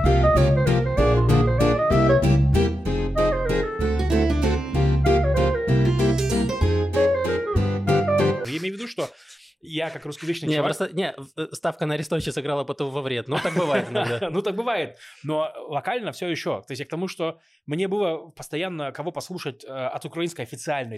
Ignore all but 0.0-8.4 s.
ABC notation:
X:1
M:3/4
L:1/16
Q:"Swing" 1/4=192
K:Fm
V:1 name="Clarinet"
f2 e2 d2 c2 B2 c2 | =d2 F2 A2 c2 d2 e2 | =e2 d2 z8 | z4 e2 c2 B2 =A2- |
=A2 z8 z2 | z4 f2 d2 c2 B2- | B2 z8 z2 | z4 d2 c2 B2 A2 |
z4 f2 =d2 c2 =B2 |]
V:2 name="Steel-string acoustic guitar"
z12 | z12 | z12 | z12 |
z2 ^F2 =E2 =D2 C4- | C3 z8 z | z2 F2 =E2 G2 B2 c2 | A3 z8 z |
z12 |]
V:3 name="Steel-string acoustic guitar"
[C,F,B,FG]2 z2 [C,F,B,FG]2 z2 [C,F,B,FG]2 z2 | [=D,F,B,=DA]2 z2 [D,F,B,DA]2 z2 [D,F,B,DA]2 z2 | [C,G,B,=EG]2 z2 [C,G,B,EG]2 z2 [C,G,B,EG]2 z2 | [F,CEA]2 z2 [F,CEA]2 z2 [F,CEA]2 z2 |
[=D,=A,C^F=A]2 z2 [D,A,CFA]2 z2 [D,A,CFA]2 z2 | [D,F,B,FG]2 z2 [D,F,B,FG]2 z2 [D,F,B,FG]2 z2 | [C,G,B,=EG]2 z2 [C,G,B,EG]2 z2 [C,G,B,EG]2 z2 | [F,CEA]2 z2 [F,CEA]2 z2 [F,CEA]2 z2 |
[=D,F,=B,=DG]2 z2 [D,F,B,DG]2 z2 [D,F,B,DG]2 z2 |]
V:4 name="Steel-string acoustic guitar"
[C,F,B,FG]2 z2 [C,F,B,FG]2 z2 [C,F,B,FG]2 z2 | [=D,F,B,=DA]2 z2 [D,F,B,DA]2 z2 [D,F,B,DA]2 z2 | [C,G,B,=EG]2 z2 [C,G,B,EG]2 z2 [C,G,B,EG]2 z2 | [F,CEA]2 z2 [F,CEA]2 z2 [F,CEA]2 z2 |
[=D,=A,C^F=A]2 z2 [D,A,CFA]2 z2 [D,A,CFA]2 z2 | [D,F,B,FG]2 z2 [D,F,B,FG]2 z2 [D,F,B,FG]2 z2 | [C,G,B,=EG]2 z2 [C,G,B,EG]2 z2 [C,G,B,EG]2 z2 | [F,CEA]2 z2 [F,CEA]2 z2 [F,CEA]2 z2 |
[=D,F,=B,=DG]2 z2 [D,F,B,DG]2 z2 [D,F,B,DG]2 z2 |]
V:5 name="Upright bass" clef=bass
C,,4 D,,4 C,,4 | B,,,12 | C,,4 D,,4 =E,,4 | F,,,12 |
=D,,12 | D,,12 | C,,12 | F,,12 |
G,,12 |]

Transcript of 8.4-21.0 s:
Но я имею в виду, что я, как русскоязычный Не, человек... просто, не, в- ставка на Арестовича сыграла потом во вред. Ну, так бывает иногда. Ну, так бывает. Но локально все еще. То есть я к тому, что мне было постоянно кого послушать э, от украинской официальной